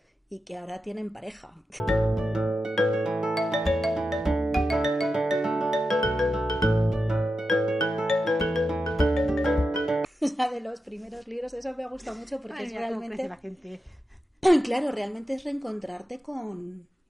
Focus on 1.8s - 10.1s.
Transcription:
1.80 1.93 D3 medium
1.80 3.58 A3 medium
1.80 2.75 F#4 medium
1.87 2.14 A1 loud
1.87 2.34 A2 medium
1.87 2.44 C#5 medium
2.17 2.44 A1 medium
2.17 2.99 D5 medium
2.35 2.76 A2 medium
2.65 3.61 F#5 medium
2.78 4.30 A2 medium
2.78 3.38 B4 medium
2.93 3.65 C#5 medium
3.06 3.51 E3 medium
3.23 4.55 A4 medium
3.37 3.53 E5 loud
3.52 3.95 E3 medium
3.52 3.59 D5 medium
3.65 4.18 E2 loud
3.65 4.31 C#5 medium
3.65 3.83 C#5 loud
3.84 4.13 E5 medium
3.96 4.30 E3 medium
4.12 4.39 D5 medium
4.25 4.52 D2 medium
4.25 4.71 D3 medium
4.54 4.81 D2 medium
4.54 5.37 G4 medium
4.54 4.71 F#5 loud
4.70 5.13 D3 medium
4.70 6.29 E4 medium
4.70 4.84 E5 medium
4.85 5.00 D5 loud
5.01 6.25 B4 medium
5.01 5.31 E5 medium
5.14 6.67 D3 medium
5.31 6.03 F#4 medium
5.31 5.58 D5 medium
5.44 5.90 A3 medium
5.61 7.29 D4 medium
5.73 5.90 D5 loud
5.90 6.33 A3 medium
5.90 6.04 B4 medium
6.03 6.56 B1 medium
6.03 7.50 F#4 medium
6.03 6.20 A4 medium
6.19 6.50 B4 medium
6.33 8.33 A3 medium
6.50 6.61 A4 medium
6.62 6.88 A1 loud
6.62 7.08 A2 medium
6.62 7.54 A4 medium
6.92 7.18 A1 medium
6.92 7.74 D5 medium
7.10 7.50 A2 medium
7.10 8.33 B4 medium
7.38 8.35 F#5 medium
7.50 9.04 A2 medium
7.50 7.63 B4 medium
7.68 8.39 C#5 medium
7.81 8.25 E3 medium
7.81 8.11 A4 medium
7.98 9.30 A4 medium
8.10 8.26 C#5 loud
8.26 8.68 E3 medium
8.26 8.40 B4 medium
8.40 8.92 E2 medium
8.40 8.57 A4 medium
8.40 9.05 C#5 medium
8.56 8.86 B4 medium
8.69 9.04 E3 medium
8.86 8.99 A4 medium
8.99 9.25 D2 loud
8.99 9.44 D3 medium
8.99 9.07 A4 medium
8.99 calabash thump medium
9.17 9.36 C#5 medium
9.28 9.54 D2 medium
9.28 10.05 G4 medium
9.37 9.45 C#5 medium
9.44 9.87 D3 medium
9.44 10.05 E4 medium
9.44 9.76 B4 medium
9.44 calabash click soft
9.58 calabash thump medium
9.74 10.05 A4 medium
9.74 10.05 B4 medium
9.88 10.05 D3 medium

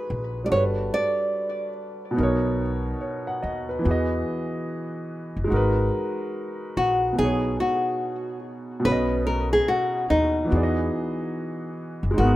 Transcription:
0.00 0.44 G#3 medium
0.00 0.46 D#4 medium
0.00 0.47 F#4 medium
0.00 0.49 G#4 medium
0.00 0.45 B4 medium
0.00 0.50 B4 medium
0.10 0.47 A#1 medium
0.44 2.11 G3 medium
0.44 2.12 D4 medium
0.44 0.51 D5 medium
0.50 0.88 G1 medium
0.50 2.14 F#4 medium
0.50 2.15 A4 medium
0.50 0.63 C#5 medium
0.56 2.17 B4 medium
0.94 1.72 D5 medium
2.11 3.77 B2 medium
2.11 3.79 B3 medium
2.17 2.92 B1 medium
2.17 3.80 D#4 medium
2.17 2.60 A#4 medium
2.23 2.61 C#5 medium
3.01 3.25 C#5 medium
3.27 3.42 F#5 medium
3.42 3.80 D#2 medium
3.42 3.67 D#5 medium
3.69 4.08 B4 medium
3.79 5.45 E3 medium
3.79 5.46 B3 medium
3.85 4.22 E2 loud
3.85 5.48 F#4 medium
3.85 5.49 G#4 medium
3.91 5.51 D#5 medium
5.37 5.50 F#1 medium
5.44 7.11 G#3 medium
5.44 7.12 D#4 medium
5.50 5.88 G#1 medium
5.50 7.14 F#4 medium
5.50 7.15 A#4 medium
5.56 7.17 B4 medium
6.77 7.13 A#1 medium
6.77 7.18 F#4 medium
7.13 8.78 B2 medium
7.13 8.80 B3 medium
7.18 7.55 B1 medium
7.18 8.81 D#4 medium
7.18 7.60 G#4 loud
7.18 8.83 G#4 medium
7.24 8.84 C#5 medium
7.60 8.39 F#4 medium
8.80 10.45 B2 medium
8.80 10.46 B3 medium
8.85 9.58 B1 loud
8.85 10.48 C#4 medium
8.85 9.26 B4 loud
8.85 10.50 B4 medium
8.92 10.51 D#5 medium
9.27 9.52 A#4 medium
9.53 9.68 G#4 medium
9.68 10.10 F#4 medium
10.10 10.47 D#2 medium
10.10 11.72 D#4 medium
10.45 12.11 E3 medium
10.45 12.13 B3 medium
10.51 10.88 E2 loud
10.51 12.14 F#4 medium
10.51 12.16 G#4 medium
10.57 10.62 D5 medium
10.63 12.20 D#5 medium
12.03 12.16 F#1 medium
12.11 12.35 G#3 medium
12.11 12.35 D#4 medium
12.17 12.35 G#1 loud
12.17 12.35 F#4 medium
12.17 12.35 A#4 medium
12.23 12.35 B3 medium

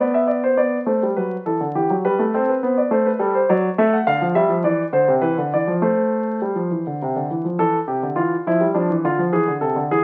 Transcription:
0.00 0.56 B3 medium
0.00 0.14 D5 medium
0.14 0.29 E5 medium
0.27 0.43 D5 medium
0.44 0.58 C5 medium
0.57 0.76 B3 medium
0.57 0.76 D5 medium
0.86 1.01 A3 medium
0.86 1.05 C5 medium
1.03 1.17 G3 medium
1.17 1.35 F#3 medium
1.17 1.35 B4 medium
1.46 1.60 E3 medium
1.46 1.64 A4 medium
1.61 1.75 D3 medium
1.75 1.89 E3 medium
1.75 1.93 G4 medium
1.90 2.04 F#3 medium
2.05 2.19 G3 medium
2.05 2.23 B4 medium
2.19 2.33 A3 medium
2.34 2.52 C4 medium
2.34 2.48 A4 medium
2.49 2.62 B4 medium
2.63 2.81 B3 medium
2.63 2.77 C5 medium
2.78 2.91 D5 medium
2.91 3.09 A3 medium
2.91 3.05 C5 medium
3.06 3.20 B4 medium
3.19 3.38 G3 medium
3.19 3.34 A4 medium
3.35 3.49 C5 medium
3.49 3.67 F#3 medium
3.49 3.67 D5 medium
3.78 3.96 A3 medium
3.78 3.92 E5 medium
3.93 4.07 F#5 medium
4.07 4.21 D3 medium
4.07 4.24 F5 medium
4.22 4.35 F3 medium
4.35 4.49 G3 medium
4.35 4.53 E5 medium
4.49 4.63 F3 medium
4.64 4.82 E3 medium
4.64 4.82 D5 medium
4.93 5.07 D3 medium
4.93 5.11 C5 medium
5.08 5.22 C3 medium
5.22 5.36 E3 medium
5.22 5.40 B4 medium
5.38 5.51 D3 medium
5.54 5.67 E3 medium
5.54 5.71 D5 medium
5.67 5.81 F3 medium
5.82 6.39 A3 medium
5.82 7.26 C5 medium
6.42 6.55 G3 medium
6.55 6.69 F3 medium
6.71 6.85 E3 medium
6.87 7.00 D3 medium
7.02 7.15 C3 medium
7.16 7.29 D3 medium
7.31 7.44 E3 medium
7.45 7.58 F3 medium
7.59 7.77 E3 medium
7.59 7.77 A4 medium
7.88 8.02 C3 medium
7.88 8.06 G4 medium
8.03 8.17 D3 medium
8.16 8.34 E3 medium
8.16 8.34 F4 medium
8.47 8.60 F3 medium
8.47 8.65 E4 medium
8.61 8.74 G3 medium
8.74 8.89 F3 medium
8.74 8.93 D4 medium
8.90 9.04 E3 medium
9.05 9.18 D3 medium
9.05 9.22 F4 medium
9.18 9.32 F3 medium
9.32 9.47 E3 medium
9.32 9.51 G#4 medium
9.48 9.62 D3 medium
9.61 9.75 C3 medium
9.61 9.79 A4 medium
9.76 9.90 D3 medium
9.91 10.03 E3 medium
9.91 10.03 G#4 medium

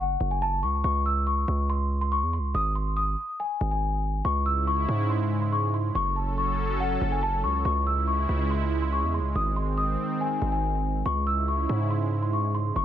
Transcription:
0.00 0.17 F#1 loud
0.00 0.29 F#5 medium
0.20 0.65 F#1 loud
0.31 0.39 G#5 medium
0.42 0.58 A5 loud
0.63 0.83 C#2 loud
0.63 0.80 C#6 medium
0.84 1.46 C#2 loud
0.84 1.01 C#6 loud
1.06 1.22 E6 medium
1.27 1.67 C#6 medium
1.48 2.24 C#2 loud
1.70 2.00 C6 medium
2.01 2.10 C6 medium
2.12 2.28 C#6 medium
2.23 2.40 E2 loud
2.33 2.50 C6 medium
2.39 2.54 C#2 loud
2.55 3.16 G#1 loud
2.55 2.71 D#6 loud
2.75 2.92 C6 medium
2.97 3.37 D#6 medium
3.40 3.70 G#5 medium
3.61 4.22 G#1 loud
3.71 4.21 G#5 medium
4.25 4.86 C#2 loud
4.25 5.93 C#3 medium
4.25 5.93 G#3 medium
4.25 5.93 E4 medium
4.25 4.41 C#6 loud
4.46 4.63 E6 medium
4.67 5.07 C#6 medium
4.89 5.91 G#2 loud
5.10 5.40 C6 medium
5.42 5.50 C6 medium
5.52 5.69 C#6 medium
5.74 5.90 C6 medium
5.95 6.97 F#1 loud
5.95 7.64 F#3 medium
5.95 7.64 C#4 medium
5.95 7.63 A4 medium
5.95 6.12 C#6 loud
6.16 6.33 A5 medium
6.38 6.78 C#6 medium
6.80 7.10 F#5 medium
7.01 7.45 F#1 loud
7.12 7.20 G#5 medium
7.23 7.39 A5 loud
7.44 7.64 C#2 loud
7.44 7.60 C#6 medium
7.65 8.26 C#2 loud
7.65 9.34 C#3 medium
7.65 11.02 G#3 medium
7.65 9.34 E4 medium
7.65 7.82 C#6 loud
7.87 8.03 E6 medium
8.07 8.48 C#6 medium
8.29 9.05 C#2 loud
8.50 8.80 C6 medium
8.82 8.91 C6 medium
8.93 9.09 C#6 medium
9.03 9.21 E2 loud
9.14 9.31 C6 medium
9.19 9.35 C#2 loud
9.35 9.97 G#1 loud
9.35 11.04 D#3 medium
9.35 11.04 C4 medium
9.35 9.52 D#6 medium
9.56 9.73 C6 medium
9.78 10.18 D#6 medium
10.21 10.51 G#5 loud
10.42 11.03 G#1 loud
10.52 11.02 G#5 medium
11.06 11.67 C#2 loud
11.06 12.74 C#3 medium
11.06 12.74 G#3 medium
11.06 12.74 E4 medium
11.06 11.22 C#6 loud
11.27 11.43 E6 medium
11.48 11.88 C#6 medium
11.69 12.72 G#2 loud
11.90 12.21 C6 medium
12.23 12.31 C6 medium
12.33 12.50 C#6 medium
12.55 12.71 C6 medium
12.76 12.84 F#1 loud
12.76 12.84 F#3 medium
12.76 12.84 C#4 medium
12.76 12.84 A4 medium
12.76 12.84 C#6 loud

